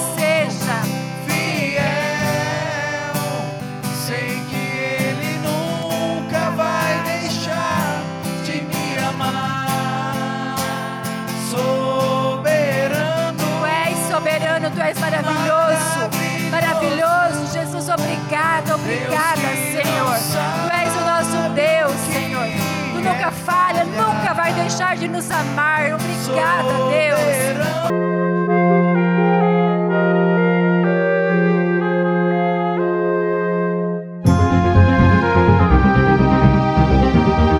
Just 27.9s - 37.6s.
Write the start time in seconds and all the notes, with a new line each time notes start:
Already playing: F3 G#4 C5 D#5
28.46 F3 G#4 C5 F5
28.70 G4
28.94 F4 A#4 G5
29.18 G#4
29.41 G#4 F5
29.66 D#5
29.89 G4 A#4 D#5
30.13 A#4
30.37 A#4 F5
30.61 D#5
30.84 G4 A#4 C#5
31.30 F3 G#4 C5
31.56 G4
31.80 F4 G#4 C5
32.04 G#4
32.29 F5
32.78 G#4 C5 D#5
34.26 F1 F2 F3 F4 G#5, triangle
34.38 F2 G#3
34.50 F1 F2 C4
34.63 F2 F3
34.74 F1 F2 G#3 C5
34.86 F2 C4
34.99 F1 F2 F3
35.10 F2 G#3
35.22 A#4
35.35 F2 F3
35.47 F1 F2 G#3
35.59 F2 C4 G#4
35.70 C2 D#3 G4 G5
35.83 C2 G3
35.94 C2 C4
36.07 C2 D#3
36.18 C2 G3 D#4
36.31 C2 C4
36.42 C2 D#3
36.53 C2 G3
36.77 C2 D#3
36.90 C2 G3
37.01 C2 C4
37.14 D#2 D#3 D#4
37.25 D#2 G3
37.38 D#2 A#3
37.50 D#2 D#3